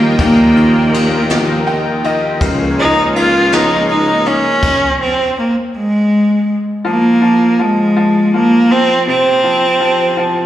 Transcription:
Already playing: D#2 D#3 F3 A#3 D#4 F4 A#4 D#5 G5
0.00 G4
0.19 D#2 A#2 F3 A#3, kick, ride
0.38 A#3
0.56 D#3 D#4, ride
0.75 A#3
0.93 D#3 D#4, ride
1.12 G4
1.30 D#3 F3, snare, ride
1.48 A#3
1.67 D#4 G5, ride
1.86 A#3
2.03 D#3 D#4 D#5, ride
2.22 G4
2.41 C#2 C#3 F3 F4 C#5 G#5, kick, ride
2.59 A#3
2.78 G#3 C#4 D#4, ride
2.96 A#3
3.15 A#3 C#4 F4, ride
3.33 G#4
3.51 F3 G#3 D#4, snare, ride
3.70 A#3
3.89 C#4 D#4, ride
4.07 A#3
4.26 A#3 C#4, ride
4.44 G#4
4.63 kick, crash
5.01 C4
5.39 A#3
5.76 G#3
6.85 F3 A#3
7.22 F3
7.59 F3 G#3
7.96 F3
8.34 F3 A#3
8.71 F3 C4
9.07 C3 C4
9.44 F3
9.80 F3
10.17 F3

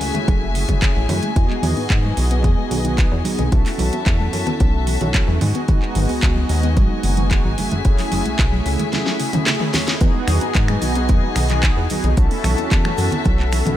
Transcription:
Already playing: A3 C#4 E4 F#4 G#4 E5 G#5
0.01 C#2 C#3, open hi-hat
0.14 G#3, closed hi-hat, low conga
0.28 F#1 C#3, kick, closed hi-hat, high conga
0.43 F#3
0.55 C#3, open hi-hat
0.68 F#1 G#3 A3 C#4 E4 G#4, kick, closed hi-hat, high conga, low conga
0.82 C#3, kick, clap, closed hi-hat
0.96 A1 E3
1.09 F#2 C#3 A3 C#4 E4 G#4, open hi-hat, high conga, low conga
1.23 G#3, closed hi-hat
1.35 E2 D#3 E3 B3 D#4 F#4 G#4 D#5, kick, closed hi-hat
1.50 G#3, clap
1.63 E2 D#3, open hi-hat, high conga
1.77 G#2 B3, open hi-hat
1.90 G#2 D#3, kick, clap, closed hi-hat
2.03 G#3, high conga
2.17 B1 D#3, open hi-hat
2.31 B3, closed hi-hat
2.43 E2 D#3, kick, closed hi-hat, high conga
2.58 G#3
2.71 B1 D#3, open hi-hat
2.84 D#3 B3 D#4 F#4 G#4, closed hi-hat, high conga
2.98 D#3, kick, clap, closed hi-hat
3.12 E2 E3
3.25 B1 D#3 B3 D#4 F#4 G#4, open hi-hat, high conga
3.39 B1 B3, closed hi-hat, low conga
3.51 B1 E3 C#4 E4 F#4 A4 E5 A5, kick, closed hi-hat
3.66 A3, clap, open hi-hat
3.78 B1 E3, open hi-hat, high conga
3.93 E2 B3, closed hi-hat
4.06 E2 E3, kick, clap, closed hi-hat
4.20 A3, high conga
4.33 F#2 E3, open hi-hat
4.47 B3, closed hi-hat, low conga
4.60 B1 E3, kick, closed hi-hat, high conga
4.74 A3
4.87 E3, open hi-hat
5.01 B1 E3 C#4 E4 F#4 A4, closed hi-hat, high conga, low conga
5.14 E3, kick, clap, closed hi-hat
5.28 E2 F#3
5.41 G#2 D#3 G#3 B3 D#4 F#4 D#5 G#5, open hi-hat, high conga, low conga
5.55 B3, closed hi-hat
5.68 G#1 D#3 G#3 B3 D#4 F#4, kick, closed hi-hat
5.82 G#3, clap
5.95 G#1 D#3, open hi-hat, high conga
6.09 C#2 B3, open hi-hat
6.22 C#2 D#3, kick, clap, closed hi-hat
6.36 G#3, high conga
6.49 D#2 D#3, open hi-hat
6.63 B3, closed hi-hat
6.77 G#1 D#3, kick, closed hi-hat, high conga
6.91 G#3
7.03 F#1 D#3, open hi-hat
7.17 D#3 G#3 B3 D#4 F#4, closed hi-hat, high conga
7.31 D#3, kick, clap, closed hi-hat
7.44 G#1 F#3
7.57 F#1 C#3 A3 C#4 E4 G#4 E5, open hi-hat, high conga
7.71 F#1 G#3, closed hi-hat, low conga
7.84 F#1 C#3 A3 C#4 E4 G#4, kick, closed hi-hat
7.99 F#3, clap, open hi-hat
8.12 F#1 C#3, open hi-hat, high conga
8.25 B1 G#3, closed hi-hat
8.39 B1 C#3, kick, clap, closed hi-hat
8.52 F#3, high conga
8.66 C#2 C#3, open hi-hat
8.79 G#3, closed hi-hat, low conga
8.93 C#3, snare, closed hi-hat, high conga
9.06 F#3, snare
9.20 C#3, open hi-hat
9.33 C#3 A3 C#4 E4 G#4, closed hi-hat, mid tom, high conga, low conga
9.46 C#3, snare, clap, closed hi-hat
9.60 A3, mid tom
9.74 A3 C#4 E4 G#4, snare, open hi-hat, high conga, low conga
9.87 A3, snare, closed hi-hat
10.00 E2 D#3 E3 B3 D#4 F#4 G#4 D#5 G#5, kick, closed hi-hat, cabasa
10.15 G#3
10.28 E2 D#3, finger snap, open hi-hat, high conga, cabasa
10.41 G#2 B3, closed hi-hat, cabasa
10.55 G#2 D#3, kick, clap, closed hi-hat, cabasa
10.68 G#3, finger snap, high conga, cabasa
10.82 B1 D#3, open hi-hat, cabasa
10.95 B3, closed hi-hat, cabasa
11.09 E2 D#3, kick, closed hi-hat, high conga, cabasa
11.24 G#3
11.36 B1 D#3, finger snap, open hi-hat, cabasa
11.49 D#3 B3 D#4 F#4 G#4, clap, closed hi-hat, high conga, cabasa
11.63 D#3, kick, clap, closed hi-hat, cabasa
11.77 E2 E3
11.90 B1 D#3 B3 D#4 F#4 G#4, open hi-hat, high conga, cabasa
12.04 B1 B3, closed hi-hat, low conga, cabasa
12.16 B1 E3 C#4 E4 F#4 A4 E5 A5, kick, closed hi-hat, cabasa
12.31 A3, open hi-hat
12.44 B1 E3, finger snap, open hi-hat, high conga, cabasa
12.58 E2 B3, closed hi-hat, cabasa
12.71 E2 E3, kick, clap, closed hi-hat, cabasa
12.84 A3, finger snap, high conga, cabasa
12.98 F#2 E3, open hi-hat, cabasa
13.11 B3, closed hi-hat, low conga, cabasa
13.24 B1 E3, kick, closed hi-hat, high conga, cabasa
13.39 A3, clap
13.52 E3, finger snap, open hi-hat, cabasa
13.66 B1 E3 C#4 E4 F#4 A4, closed hi-hat, high conga, low conga, cabasa

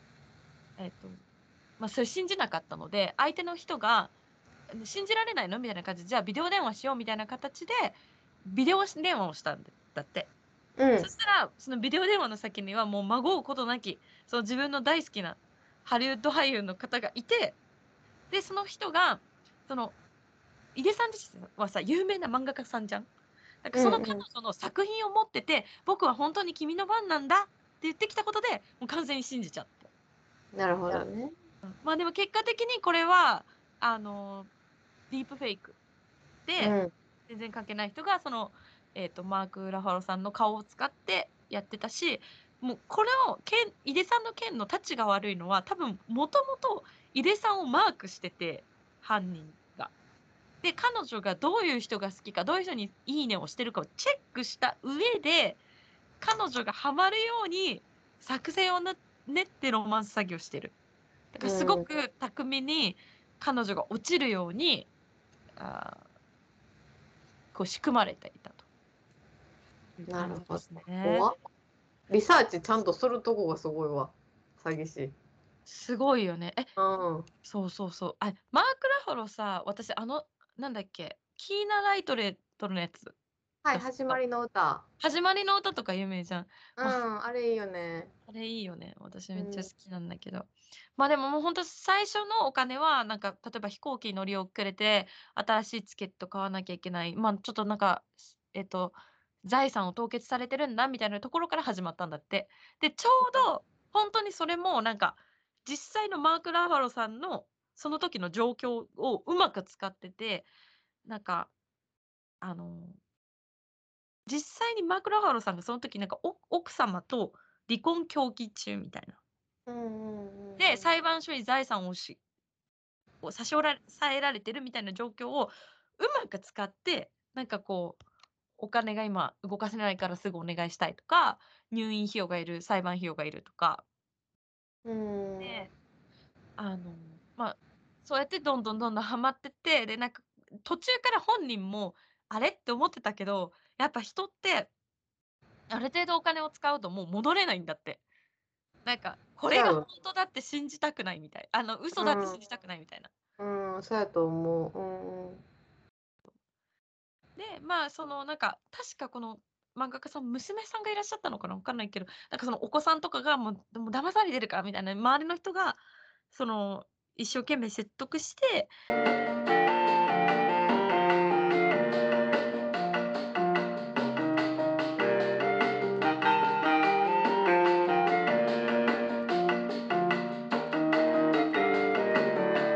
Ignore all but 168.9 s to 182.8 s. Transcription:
Already playing: D2 D3 A#3 A#4 D5 F5
169.06 G1, high bongo, low bongo, high timbale, low timbale, claves, maracas
169.26 A#3 A#4 D5, high bongo, maracas
169.46 D3 F3 F4 F5 G5, high bongo, high timbale, maracas
169.67 F3 A#3 A#4 D5 A5, high timbale, claves, maracas
169.87 high bongo, low timbale, maracas
170.08 D2 D3 F3 F4 F5 G5, high bongo, high timbale, maracas
170.28 A#3 A#4 D5, high bongo, high timbale, claves, maracas
170.48 A1 F3 A5, high bongo, maracas
170.69 G1 G3 A#3 A#4 D5 A#5, high bongo, low bongo, high timbale, low timbale, maracas
170.90 F3 F4 F5 A5, high bongo, high timbale, maracas
171.10 high bongo, high timbale, claves, maracas
171.31 D#3 F3 F4 F5 G5, maracas
171.51 D3 F5, high bongo, high timbale, low timbale, maracas
171.71 D2 A#2 A#3 A#4 D5, high bongo, high timbale, claves, maracas
171.92 high bongo, maracas
172.12 A#3 A#4 D5, high bongo, high timbale, maracas
172.32 G1, high bongo, low bongo, high timbale, low timbale, claves, maracas
172.53 A#3 A#4 D5, high bongo, maracas
172.73 F3 F4 F5, high bongo, high timbale, maracas
172.93 A#3 A#4 D5, high timbale, claves, maracas
173.14 high bongo, low timbale, maracas
173.35 G2 F3 F4 F5, high bongo, high timbale, maracas
173.55 A#3 A#4 D5, high bongo, high timbale, claves, maracas
173.76 D2, high bongo, maracas
173.96 C2 A#3 A#4 D5, high bongo, low bongo, high timbale, low timbale, maracas
174.17 D#3 D#4 D#5, high bongo, high timbale, maracas
174.37 high bongo, high timbale, claves, maracas
174.58 D#3 D#4 D#5, maracas
174.79 high bongo, high timbale, low timbale, maracas
174.98 C2 A#2 G3 G4 A#4 D5, high bongo, high timbale, claves, maracas
175.20 high bongo, maracas
175.40 D3 G3 G4 A#4 F5, high bongo, high timbale, maracas
175.61 C2, high bongo, low bongo, high timbale, low timbale, claves, maracas
175.80 G3 G4 A#4, high bongo, maracas
176.01 D#3 D#4 D#5 G5, high bongo, high timbale, maracas
176.21 D#3 G3 G4 A#4, high timbale, claves, maracas
176.25 A5
176.43 high bongo, low timbale, maracas
176.62 G2 D#3 D#4 D#5, high bongo, high timbale, maracas
176.67 G5
176.83 G3 G4 A#4, high bongo, high timbale, claves, maracas
177.04 F3 A5, high bongo, maracas
177.24 G2 G3 G4 A#4 A#5, high bongo, low bongo, high timbale, low timbale, maracas
177.46 F3 F4 F5 A5, high timbale, maracas
177.65 high bongo, high timbale, claves, maracas
177.87 D#3 F3 F4 F5 G5, maracas
178.06 D3 F5, high bongo, high timbale, low timbale, maracas
178.27 D2 A#2 A#3 A#4 D5, high bongo, high timbale, claves, maracas
178.48 high bongo, maracas
178.68 A#3 A#4 D5, high bongo, high timbale, maracas
178.88 G1, high bongo, low bongo, high timbale, low timbale, claves, maracas
179.09 A#3 A#4 D5, high bongo, maracas
179.29 F3 F4 F5, high bongo, high timbale, maracas
179.49 A#3 A#4 D5, high timbale, claves, maracas
179.69 high bongo, low timbale, maracas
179.90 D2 F3 F4 F5, high bongo, high timbale, maracas
180.11 A#3 A#4 D5, high bongo, high timbale, claves, maracas
180.31 high bongo, maracas
180.51 D#2 A#3 A#4 D5, high bongo, low bongo, high timbale, low timbale, maracas
180.71 D#3 D#4 D#5, high bongo, high timbale, maracas
180.92 A#2 D#5, high bongo, high timbale, claves, maracas
181.13 D#3 D#4 D#5, maracas
181.33 D3 F5, high bongo, high timbale, low timbale, maracas
181.53 A#1 D3 G3 G4 A#4 F5, high bongo, high timbale, claves, maracas
181.74 high bongo, maracas
181.95 A#2 G3 G4 A#4 D#5, high bongo, high timbale, maracas
182.15 D2, high bongo, low bongo, high timbale, low timbale, claves, maracas
182.35 A2 F#3 F#4 A4 D5, high bongo, maracas
182.55 D3 D4 D5, high bongo, high timbale, maracas

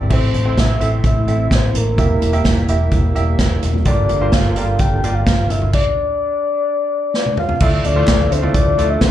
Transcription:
Already playing: G2 C4 E4 G4 A4 A#4 D5 E5
0.10 A1 A2 E3 A3 C4 E4 A4 C5 E5, kick, crash
0.34 A1, closed hi-hat, floor tom
0.45 C4 E4 A4 C5
0.57 A1 E5, kick, snare, closed hi-hat
0.80 A1 C4 E4 A4 E5, closed hi-hat
1.04 A1 E5, kick, closed hi-hat
1.27 A1 C4 E4 A4 E5, closed hi-hat
1.51 A1, kick, snare, closed hi-hat
1.55 C5
1.74 A1 A#4, closed hi-hat, floor tom
1.98 E1 E3 G3 A#3 E4 G4 E5, kick, closed hi-hat
2.22 E1, closed hi-hat, floor tom
2.33 A#3 E4 G4 E5, closed hi-hat
2.45 E1, kick, snare, closed hi-hat
2.57 closed hi-hat
2.68 E1 A#3 E4 G4 E5, closed hi-hat
2.91 E1, kick, closed hi-hat
3.15 E1 A#3 E4 G4 E5, closed hi-hat
3.39 E1, kick, snare, closed hi-hat
3.62 E1, closed hi-hat, floor tom
3.74 floor tom
3.85 G1 G2 D3 A#3 D4 F4 G4 A4 A#4 D5, kick, closed hi-hat
4.09 G1, closed hi-hat, floor tom
4.21 A#3 F4 G4 C5
4.32 G1 F5, kick, snare, closed hi-hat
4.44 closed hi-hat
4.56 G1 A#3 F4 G4 D5, closed hi-hat
4.79 G1 G5, kick, closed hi-hat
5.04 G1 A#3 F4 G4 D5, closed hi-hat
5.15 F5
5.26 G1, kick, snare, closed hi-hat
5.50 G1 E5, closed hi-hat, floor tom
5.62 floor tom
5.73 D5, kick, crash
7.14 snare
7.26 high tom
7.37 F5, mid tom
7.49 floor tom
7.60 D2 A2 D3 F3 A3 D4 E4 F4 A4 D5 E5, kick, crash
7.84 D2 D5, closed hi-hat, floor tom
7.96 A3 E4 F4 C5
8.07 D2, kick, snare, clap, closed hi-hat
8.31 D2 C5, closed hi-hat
8.43 A3 E4 F4 D5, floor tom
8.54 D2 D5, kick, closed hi-hat
8.78 D2 A3 E4 F4 D5, closed hi-hat
8.90 E5
9.01 D2 C5, kick, snare, clap, closed hi-hat

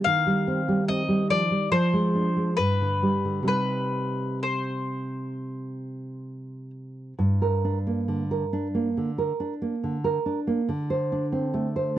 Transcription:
0.04 D#3 F5
0.27 G3
0.47 C4
0.68 G3
0.88 C4 D#5
1.08 G3
1.30 F3 D5
1.51 G3
1.71 F3 C5
1.93 G#3
2.15 D4
2.36 G#3
2.57 G2 B4
2.81 D3
3.03 G3
3.25 D3
3.43 C3 G3 D#4
3.48 B4
4.43 C5
7.19 G2
7.42 A#4
7.65 D4
7.87 A#3
8.08 D3
8.31 A#4
8.53 D4
8.74 A#3
8.97 D3
9.18 A#4
9.40 D4
9.62 A#3
9.84 D3
10.04 A#4
10.26 D4
10.47 A#3
10.69 D3
10.90 C5
11.12 D4
11.32 C4
11.54 A3
11.76 C5

